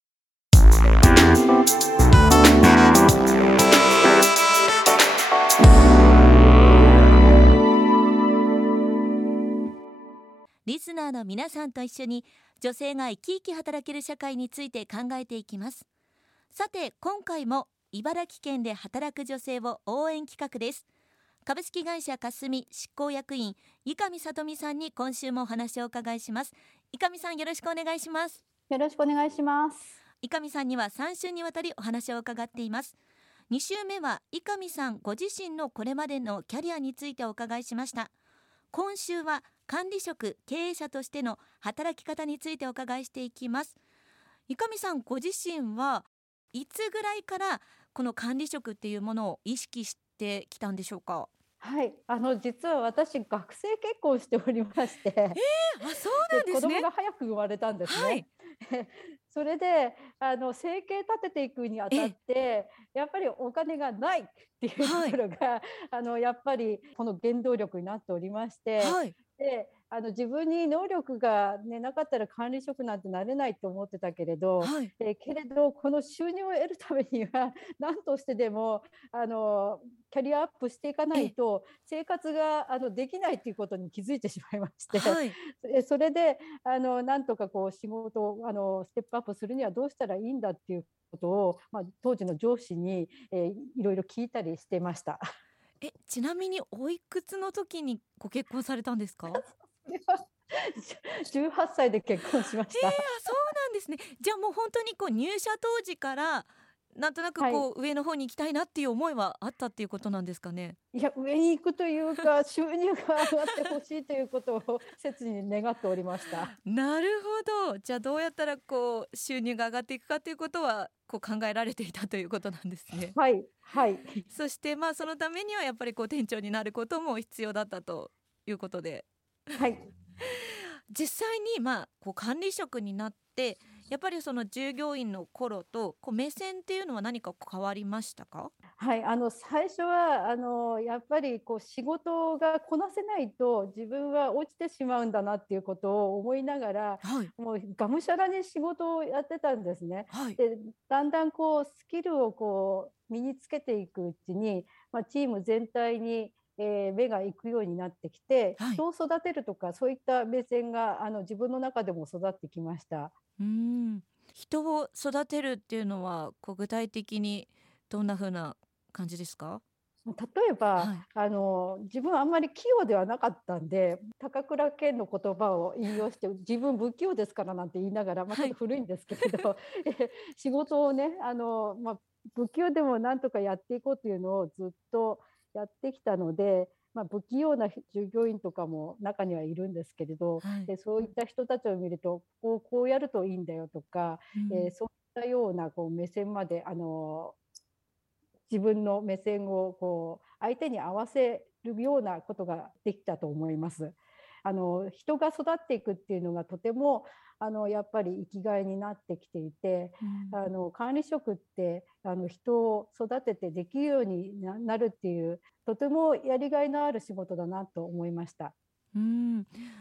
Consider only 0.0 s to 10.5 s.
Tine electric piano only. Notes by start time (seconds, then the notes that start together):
1.03 B3 C4 E4 G4
1.49 B3 C4 E4 G4
2.31 A3 B3 D4 F#4
2.95 G3 C4 E4 G4
3.58 G3 C4 E4 A4
4.04 G3 C4 E4 G4
4.86 A3 B3 D4 F#4
5.32 A3 B3 D4 F#4
5.63 A3 B3 D4 F#4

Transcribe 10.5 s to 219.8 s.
リスナーの皆さんと一緒に女性が生き生き働ける社会について考えていきます。さて、今回も茨城県で働く女性を応援企画です。株式会社かすみ執行役員、伊上さとみさんに今週もお話をお伺いします。伊上さんよろしくお願いします。よろしくお願いします。伊上さんには3週にわたりお話を伺っています。2週目は伊上さんご自身のこれまでのキャリアについてお伺いしました。今週は管理職経営者としての働き方についてお伺いしていきます。伊上さんご自身はいつぐらいからこの管理職っていうものを意識してきたんでしょうか？はい、あの実は私学生結婚しておりまして、えー、あそうなんです、ね、子供が早く生まれたんですね。はい、それであの生計立てていくにあたってやっぱりお金がないっていうところが、はい、あのやっぱりこの原動力になっておりまして、はい、であの自分に能力が、ね、なかったら管理職なんてなれないと思ってたけれど、はい、えけれどこの収入を得るためには 何としてでもあのキャリアアップしていかないと生活があのできないということに気づいてしまいまして、はい、それであのなんとかこう仕事をあのステップアップするにはどうしたらいいんだっていうことを、まあ、当時の上司に、えー、いろいろ聞いたりしてました。えちなみにおいくつの時にご結婚されたんですか？18歳で結婚しました。えー、そうなんですね。じゃあもう本当にこう入社当時からなんとなくこう、はい、上の方に行きたいなっていう思いはあったっていうことなんですかね？いや上に行くというか 収入が上がってほしいということを切に願っておりました。なるほど。じゃあどうやったらこう収入が上がっていくかということはこう考えられていたということなんですね。はいはい。そしてまあそのためにはやっぱりこう店長になることも必要だったということで。はい。実際にまあこう管理職になってやっぱりその従業員の頃とこう目線っていうのは何か変わりましたか？はいあの最初はあのやっぱりこう仕事がこなせないと自分は落ちてしまうんだなっていうことを思いながら、はい、もうがむしゃらに仕事をやってたんですね。はい、でだんだんこうスキルをこう身につけていくうちに、まあ、チーム全体にえー、目が行くようになってきて、はい、人を育てるとかそういった目線があの自分の中でも育ってきました。うん。人を育てるっていうのはこう具体的にどんな風な感じですか？例えば、はい、あの自分あんまり器用ではなかったんで高倉健の言葉を引用して自分不器用ですからなんて言いながら、まあ、ちょっと古いんですけれど、 はい、仕事をねあの、まあ、不器用でもなんとかやっていこうというのをずっとやってきたので、まあ、不器用な従業員とかも中にはいるんですけれど、はい、でそういった人たちを見るとこうこうやるといいんだよとか、うん、えー、そういったようなこう目線まであの自分の目線をこう相手に合わせるようなことができたと思います。あの人が育っていくっていうのがとてもあのやっぱり生きがいになってきていて、うん、あの管理職ってあの人を育ててできるようになるっていうとてもやりがいのある仕事だなと思いました。うん。